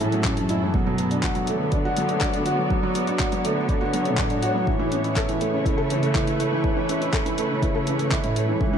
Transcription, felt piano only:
Already playing: F#3 A3 C#4 E4
0.00 E3
0.14 F#3
0.26 C#4
0.38 C#4
0.50 E4
0.63 E3
0.75 F#3
0.87 F#3
0.99 B3
1.11 D4
1.23 F#4
1.36 F#3
1.48 A3
1.61 B3
1.73 D4
1.85 F#4
1.97 F#3
2.10 A3
2.22 D4
2.34 D4
2.46 F#4
2.58 F#3
2.71 F#3
2.83 F#3
2.95 B3
3.08 D4
3.19 F#4
3.32 F#3
3.44 A3
3.57 B3
3.68 D4
3.81 F#4
3.93 F#3
4.06 A3
4.18 D4
4.30 D4
4.43 F#4
4.55 F#3
4.68 E3
4.79 E3
4.92 C#4
5.04 E4
5.17 A4
5.29 E3
5.41 A3
5.53 C#4
5.65 E4
5.78 A4
5.90 E3
6.03 A3
6.15 E4
6.27 E4
6.40 A3
6.52 E3
6.65 E3
6.77 E3
6.89 C#4
7.01 E4
7.13 A4
7.26 E3
7.38 A3
7.50 C#4
7.63 E4
7.75 A4
7.87 E3
8.00 A3
8.12 E4
8.24 E4
8.36 A3
8.49 E3
8.61 E3
8.73 E3

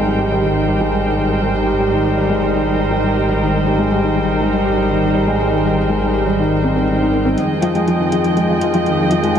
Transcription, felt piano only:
Already playing: D#3 G3 G#3
0.06 G3
0.19 G4
0.31 G3
0.44 D#3
0.68 G3
0.80 G#3
0.93 G3
1.06 D#3
1.17 G3
1.43 G#3
1.55 G3
1.67 G4
1.80 G3
1.93 D#3
2.17 G3
2.29 G#3
2.42 G3
2.54 D#3
2.67 G3
2.91 G#3
3.04 G3
3.17 G4
3.29 G3
3.41 D#3
3.66 G3
3.79 G#3
3.91 G3
4.03 D#3
4.15 G3
4.41 G#3
4.53 G3
4.65 G4
4.77 G3
4.90 D#3
5.14 G3
5.27 G#3
5.40 G3
5.52 D#3
5.64 G3
5.89 G#3
6.02 G3
6.14 G4
6.26 G3
6.38 D#3
6.64 C4
6.76 C4
6.88 D#3
7.00 D#3
7.13 C4
7.25 C4
7.37 D#3
7.62 F3
7.75 G#3
7.87 F3
8.00 D#3
8.12 F3
8.37 G#3
8.50 F3
8.62 F4
8.74 F3
8.87 D#3
9.12 F3
9.23 G#3

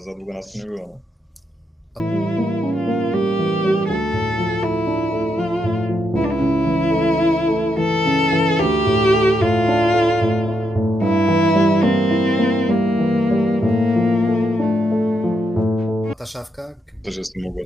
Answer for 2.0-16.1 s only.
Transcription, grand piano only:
Already playing: A2 E3
2.12 G3
2.38 A#3
2.63 C#4
2.87 A#3
3.13 G3
3.39 E3
3.64 G3
3.90 D2
4.13 A2
4.38 F3
4.63 A3
4.87 D4
5.12 A3
5.37 F3
5.63 A2
5.89 F3
6.13 C#2
6.39 C#3
6.65 E3
6.90 A3
7.18 E4
7.48 A3
7.77 E3
8.06 C#3
8.32 E3
8.59 D2
8.86 A2
9.14 A3
9.41 A2
9.68 D4
9.94 A3
10.21 A2
10.48 A3
10.75 A2
11.01 G2
11.28 E3
11.55 G3
11.83 A#3
12.10 E4
12.39 A#3
12.69 G3
12.99 E3
13.31 G3
13.62 A2
13.95 F3
14.27 A3
14.59 D4
14.92 A3
15.24 F3
15.56 A2
15.88 A3

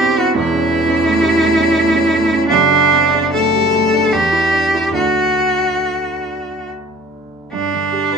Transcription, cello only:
Already playing: G4
0.20 F#4
0.37 E4
2.49 D4
3.34 A4
4.13 G4
4.95 F#4
7.53 D4

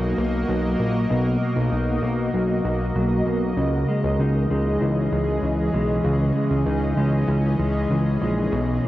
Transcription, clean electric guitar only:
Already playing: F#3 A#3 D#4
0.18 A#3
0.48 F#3
0.80 A#3
1.10 B2
1.41 A#3
1.71 D#4
2.03 A#3
2.34 F#3
2.65 A#3
2.96 F#3
3.27 A#3
3.58 C#3
3.88 G#3
4.20 D#4
4.50 G#3
4.81 E3
5.12 G#3
5.42 E3
5.74 G#3
6.05 C#3
6.35 G#3
6.67 D#4
6.97 G#3
7.28 E3
7.59 G#3
7.91 E3
8.22 G#3
8.52 B2
8.84 A#3

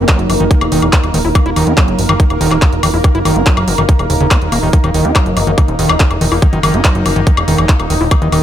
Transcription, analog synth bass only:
0.19 F#1
0.30 F#1
0.40 F#1
0.61 E1
0.72 E1
0.82 E1
1.04 D#1
1.14 D#1
1.25 D#1
1.46 D#1
1.56 D#1
1.67 D#2
1.88 F#1
1.99 F#1
2.09 F#1
2.30 D#1
2.41 D#1
2.51 D#1
2.73 E1
2.83 E1
2.94 E1
3.15 F#1
3.25 F#1
3.36 F#1
3.57 F#1
3.68 F#1
3.78 F#1
3.99 E1
4.10 D#1
4.20 D#1
4.42 D#1
4.52 D#1
4.63 D#1
4.84 D#1
4.94 D#1
5.05 D#2
5.26 F#1
5.37 F#1
5.47 F#1
5.68 D#1
5.79 D#1
5.89 D#1
6.11 E1
6.21 E1
6.32 E1
6.53 F#1
6.63 F#1
6.74 F#1
6.95 F#1
7.06 F#1
7.16 F#1
7.37 E1
7.48 E1
7.58 E1
7.80 D#1
7.90 D#1
8.01 D#1
8.22 D#1
8.32 D#1

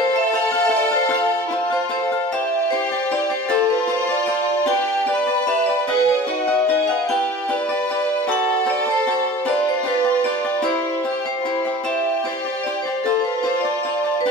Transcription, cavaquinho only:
Already playing: F4 A4 C5 F5
0.32 F4 A4 C5 F5
0.52 A4 C5 F5
0.69 F4 A4 C5 F5
0.91 A4 C5 F5
1.09 F4 A4 C5 F5
1.50 F4 A4 C5 F5
1.70 A4 C5 F5
1.89 F4 A4 C5 F5
2.12 A4 C5 F5
2.32 E4 G4 C5 D5
2.72 E4 G4 C5 D5
2.91 G4 C5 D5
3.11 E4 G4 C5 D5
3.30 G4 C5 D5
3.50 F4 A4 C5 D5
3.87 F4 A4 C5 D5
4.09 A4 C5 D5
4.27 F4 A4 C5 D5
4.66 D4 G4 B4 D5
5.06 D4 G4 B4 D5
5.27 G4 B4 D5
5.46 D4 G4 B4 D5
5.69 G4 B4 D5
5.87 D#4 B4 D#5 F#5
6.27 D#4 B4 D#5 F#5
6.47 B4 D#5 F#5
6.68 D#4 B4 D#5 F#5
6.89 B4 D#5 F#5
7.09 E4 G4 B4 D5
7.49 E4 G4 B4 D5
7.69 G4 B4 D5
7.89 E4 G4 B4 D5
8.27 F#4 A4 C5 D5
8.65 F#4 A4 C5 D5
8.85 A4 C5 D5
9.07 F#4 A4 C5 D5
9.45 D4 G4 B4 D5
9.83 D4 G4 B4 D5
10.04 G4 B4 D5
10.24 D4 G4 B4 D5
10.44 G4 B4 D5
10.62 E4 G4 C5 E5
11.03 E4 G4 C5 E5
11.25 G4 C5 E5
11.45 E4 G4 C5 E5
11.65 G4 C5 E5
11.84 E4 G4 C5 D5
12.24 E4 G4 C5 D5
12.45 G4 C5 D5
12.66 E4 G4 C5 D5
12.85 G4 C5 D5
13.05 F4 A4 C5 D5
13.44 F4 A4 C5 D5
13.64 A4 C5 D5
13.84 F4 A4 C5 D5
14.04 A4 C5 D5
14.25 D4 G4 B4 D5

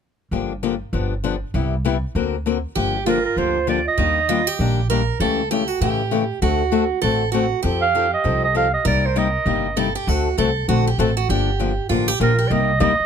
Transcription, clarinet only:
2.94 G4
3.07 A#4
3.25 A#4
3.38 C5
3.69 D5
3.88 D#5
7.82 F5
8.14 D#5
8.44 D#5
8.57 F5
8.74 D#5
8.87 D5
9.06 C5
9.18 D#5
12.22 A#4
12.48 D5 D#5
12.81 D#5

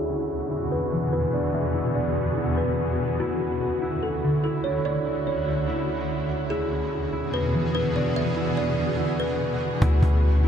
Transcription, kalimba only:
Already playing: G#4
0.72 B4
1.13 B4
1.34 D5
1.55 E5
1.95 D5
2.57 B4
3.20 F#4
4.03 A4
4.44 A4
4.64 C#5
4.85 D5
5.27 C#5
6.50 G#4
7.34 B4
7.75 B4
7.96 D5
8.16 E5
8.57 D5
9.20 B4

